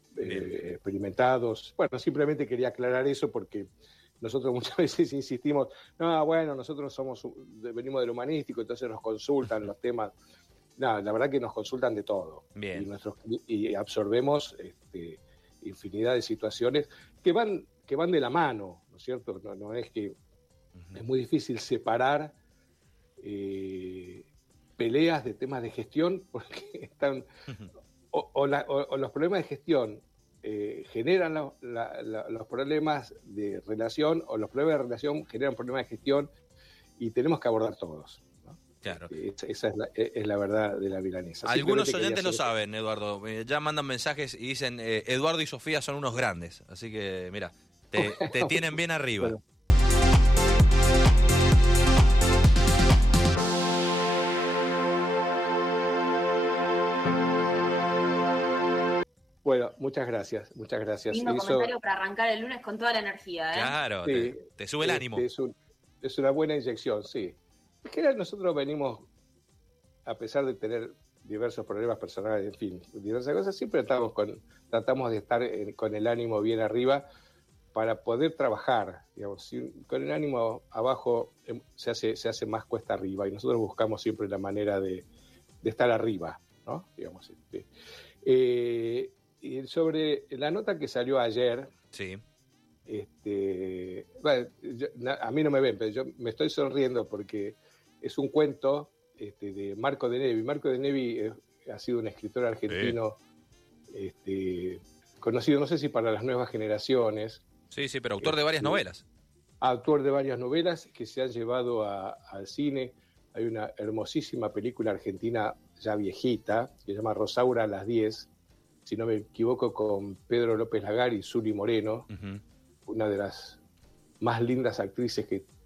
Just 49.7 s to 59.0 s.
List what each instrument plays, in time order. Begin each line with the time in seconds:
Already playing: analog synth bass F1, string section F3 F4 G4 C5, supersaw synth C4 F4 G4
49.79 closed hi-hat
49.90 open hi-hat
50.02 analog synth bass F1, supersaw synth C4 F4 G4, closed hi-hat
50.14 kick, clap, closed hi-hat
50.25 closed hi-hat
50.36 analog synth bass F1, supersaw synth C4 F4 A4, open hi-hat
50.48 closed hi-hat
50.60 kick, closed hi-hat
50.71 analog synth bass F1, supersaw synth C4 F4 G4, closed hi-hat
50.83 open hi-hat
50.94 analog synth bass F1, supersaw synth C4 F4 G4, closed hi-hat
51.06 kick, clap, closed hi-hat
51.17 closed hi-hat
51.29 analog synth bass F1, supersaw synth C4 F4 G4, open hi-hat
51.40 closed hi-hat
51.52 analog synth bass F1, supersaw synth C4 F4 G4, kick, closed hi-hat
51.64 closed hi-hat
51.75 open hi-hat
51.87 analog synth bass F1, supersaw synth C4 F4 G4, closed hi-hat
51.98 kick, clap, closed hi-hat
52.10 closed hi-hat
52.21 analog synth bass F1, supersaw synth C4 F4 A4, open hi-hat
52.33 closed hi-hat
52.44 kick, snare, closed hi-hat
52.56 analog synth bass F1, supersaw synth C4 F4 G4, snare, closed hi-hat
52.67 snare, open hi-hat
52.79 analog synth bass F1, supersaw synth C4 F4 G4, snare, closed hi-hat
52.90 kick, snare, clap, closed hi-hat
53.02 closed hi-hat
53.13 analog synth bass F2, supersaw synth C4 F4 G4, snare, open hi-hat
53.25 snare, closed hi-hat
53.35 string section F2 F3 C4 A4, felt piano F3 A3 C4 A4, supersaw synth F4 A4 C5, crash, downlifter
57.05 felt piano F3 A3 C4 A4, supersaw synth F4 A4 C5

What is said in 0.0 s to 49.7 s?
eh, experimentados. Bueno, simplemente quería aclarar eso porque nosotros muchas veces insistimos, no, bueno, nosotros somos venimos del humanístico, entonces nos consultan los temas. No, la verdad que nos consultan de todo. Y, nuestros, y absorbemos este, infinidad de situaciones que van, que van de la mano, ¿no es cierto? No, es que es muy difícil separar eh, peleas de temas de gestión porque están o, los problemas de gestión eh, generan los problemas de relación o los problemas de relación generan problemas de gestión y tenemos que abordar todos. Claro. Esa es la, verdad de la milanesa. Algunos oyentes lo saben, Eduardo. Eh, ya mandan mensajes y dicen, eh, Eduardo y Sofía son unos grandes. Así que, mira, te, tienen bien arriba.